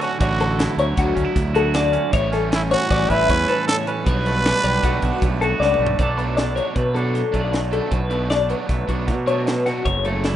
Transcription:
Already playing: D3 F#3 A3 D4 E4 F#4
0.01 C#4 F#4 A4, closed hi-hat
0.19 A1 D3 F#3 A3 D4 F#4 C#5, kick, closed hi-hat
0.40 A4, closed hi-hat
0.59 E4, snare, closed hi-hat
0.77 D2 F#3 C#5, closed hi-hat
0.96 D2 D3 F#3 A3 D4 F#4, kick, closed hi-hat
1.15 D2 C#4, kick, closed hi-hat
1.25 E4
1.36 D2, kick, snare, closed hi-hat
1.54 F#4 A4, closed hi-hat
1.74 D3 D5, snare, closed hi-hat
1.92 C#4, closed hi-hat
2.11 A1 A2 E3 G3 C#4 C#5, kick, closed hi-hat
2.16 E4
2.32 C#4 A4, snare, closed hi-hat
2.51 C#4 E4, snare, closed hi-hat
2.69 E3 F#4 C#5, snare, closed hi-hat
2.89 A1 A2 E3 G3 C#4 D5, kick, closed hi-hat
2.93 E4
3.09 A1 E4 B4 E5, kick, closed hi-hat
3.29 E2 C#4 C#5, kick, closed hi-hat
3.48 A4 B4, closed hi-hat
3.68 A2 A4 C#5, snare, closed hi-hat
3.87 C#4 A4 B4, closed hi-hat
4.05 B1 B2 G3 B3 C#5, kick, closed hi-hat
4.09 D4
4.26 A3 B4, closed hi-hat
4.45 D4, snare, closed hi-hat
4.64 B1 G3 D5, closed hi-hat
4.82 B1 B2 G3 A3 B3 D4 F#4, kick, closed hi-hat
5.02 B1 D4, kick, closed hi-hat
5.22 B1 A3, kick, closed hi-hat
5.41 F#4 A4, closed hi-hat
5.60 C#2 B2 D5, snare
5.74 mid tom
5.79 B1 A3
5.87 floor tom
5.98 B1 B2 F#3 A3 D4 D5, kick, closed hi-hat
6.03 A4
6.17 B2 F#3 A3 B3 D4 B4, closed hi-hat
6.37 D4 D5, snare, closed hi-hat
6.56 B2 F#3 B3 D4 C#5, closed hi-hat
6.76 B2 A3 B4, kick, closed hi-hat
6.95 B2 F#3 B3 D4 A4, closed hi-hat
7.15 F#3, snare, closed hi-hat
7.32 B1 B2 F#3 A3 B3 D4 D5, kick, closed hi-hat
7.52 B2, snare, closed hi-hat
7.72 B2 F#3 A3 B3 D4 A4, closed hi-hat
7.91 B1 B2 B4, kick, closed hi-hat
8.10 B2 F#3 A3 B3 D4, closed hi-hat
8.30 D4 D5, snare, closed hi-hat
8.49 B2 F#3 B3 D4 B4, closed hi-hat
8.69 B1 A3, kick, snare, closed hi-hat
8.88 B1 B2 F#3 B3 D4 F#4, kick, closed hi-hat
9.07 B2 F#3, kick, snare, closed hi-hat
9.27 B2 F#3 A3 B3 D4 C#5, closed hi-hat
9.46 B2 B4, snare, closed hi-hat
9.66 B2 F#3 A3 B3 D4 F#4, snare, closed hi-hat
9.85 F#1 F#2 C#5, kick, closed hi-hat
10.05 C#3 F#3 A3 C#4 A4, closed hi-hat
10.24 E4 D5, snare, closed hi-hat

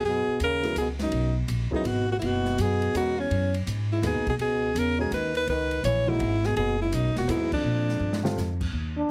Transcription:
0.03 F#2 B2 G#4
0.27 muted upright bass stroke
0.39 D#2 C#3, hi-hat pedal, ride
0.44 A#4
0.63 F#3 B3 E4 G#4, snare, ride
0.75 C#2 B2 G#4, hi-hat pedal, ride
0.99 F#2 D#4, snare, ride
1.12 B1, ride
1.48 A#1, hi-hat pedal, ride
1.71 F#2 F#3 B3 E4 G#4, kick
1.75 D#4
1.84 G#1 B2 F#4, ride
2.09 A#2 F#4
2.16 G#2 E4
2.21 F#1 B2, ride
2.26 F#4
2.45 snare
2.58 F#2 B2 G#4, hi-hat pedal, ride
2.82 ride
2.93 E2 B2 G#3 C#4 F#4 A#4, hi-hat pedal, ride
3.19 E2 C#4
3.30 F#2, ride
3.54 ride
3.66 G#2, hi-hat pedal, ride
3.91 G#2 E4
4.02 D#2 B2 A#3 D#4 G#4 B4, snare, hi-hat pedal, ride
4.06 G#4
4.14 C#2
4.26 B1 B2 G#4, kick, ride
4.38 C#2 B2 G#4, ride
4.75 E2 C#3, hi-hat pedal, ride
4.79 A#4
4.98 B2 G#3 C#4 F#4 G#4 A#4
5.11 D#2 D#3 B4, hi-hat pedal, ride
5.35 D#3 B4, ride
5.47 C#2 D#3 B4, ride
5.71 ride
5.83 A#1 E3 C#5, hi-hat pedal, ride
6.07 G#2 E3 A#3 D#4 E4 F#4
6.19 G#1, ride
6.44 B2 G#4, snare
6.56 F#1 B2 G#4, ride
6.80 G#2 E4
6.92 B1 F#2 D#4, hi-hat pedal, ride
7.04 F#1
7.15 E1 A#2 F#4, snare, ride
7.28 D#2 G#2 F#3 B3 E4 G#4, hi-hat pedal, ride
7.52 F2 D4, kick, crash
7.63 A#2
7.89 snare
7.99 G2
8.13 snare
8.23 D3 G3 C4 F4, snare
8.37 F2, snare, hi-hat pedal
8.61 kick, crash
8.72 D#2
8.97 D4

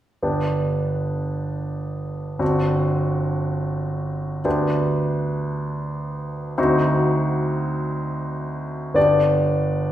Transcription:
0.23 G1 B3 D4 G4
2.39 G1 C4 D4 F#4
4.45 D2 B3 D4 G4
6.58 D2 C4 D#4 F#4
8.94 G1 B3 D4 G4 D5

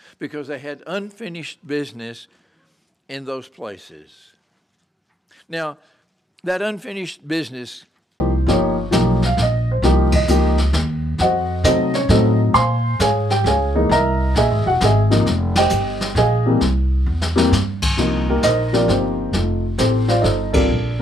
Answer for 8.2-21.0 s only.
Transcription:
Already playing: C2 C5
8.46 G1 F3 A#3 D#4 G4 C#5, brush sweep, snare
8.91 B1 F3 A#3 D#4 G4, snare, hi-hat pedal
9.22 F5, snare
9.37 A#1, snare
9.42 D#5
9.71 C5
9.82 C2 F3 A#3 D#4 G4, brush sweep, snare
10.12 D#5, kick, ride
10.28 C#2 F3 A#3 D#4 G4, hi-hat pedal
10.58 snare
10.73 D#2, snare
11.18 F2 F#4 C5 D#5 F#5, brush sweep, snare
11.64 C3 F#3 A3 C4 D#4 A4 C5 D#5, snare, hi-hat pedal
11.93 C#4 C#5, snare
12.09 A2 F#3 A3 C4 D#4 A4 C5 D#5, snare
12.54 A#2 C5 F5 G#5 C6, brush sweep, snare
12.99 G#2 G#4 C#5 F5 G#5, snare, hi-hat pedal
13.30 G4 G5, snare
13.44 C#2 G#4 C#5 F5 G#5, snare
13.75 E3 G#3 A#3 D#4
13.89 C2 A#4 D#5 E5 A#5, brush sweep, snare
14.35 A#1 G#4 D#5 E5 G#5, snare
14.50 G#1
14.66 E1 F#4 F#5
14.81 G#1 G#4 D#5 E5 G#5, snare, hi-hat pedal
15.10 C3 F3 A#3 D#4, snare
15.26 F1, brush sweep, snare
15.55 G4 C5 D#5 G5, snare, ride
15.70 G1, hi-hat pedal
16.01 snare
16.15 A#1 G#4 D#5 F5 G#5, snare
16.46 E3 G3 A#3 C4
16.61 C2, brush sweep, snare
17.06 E2
17.21 snare
17.36 E3 G3 A#3 C4, snare
17.51 G2, snare, hi-hat pedal
17.82 kick, crash
17.97 C2 C3 F3 A#3 D#4, brush sweep, snare
18.29 A#3 D#4 G4 A#4
18.42 A#1 D#4 A#4 C5 D#5, snare, hi-hat pedal
18.73 C3 F3 A#3 D4 F4 G4 A#4 D5, snare
18.88 G1 C4 D#4 G4 C5, snare
19.33 F1 A3 D#4 F4 A4, brush sweep, snare
19.78 A1 C4 G4 A4 C5, snare, hi-hat pedal
20.08 F4 C5 D5 F5, snare
20.21 G1 D#4 A4 C5 D#5, snare
20.53 G3 C4 D4 F4 A4 A#4 D5, kick, ride
20.69 A#1, brush sweep

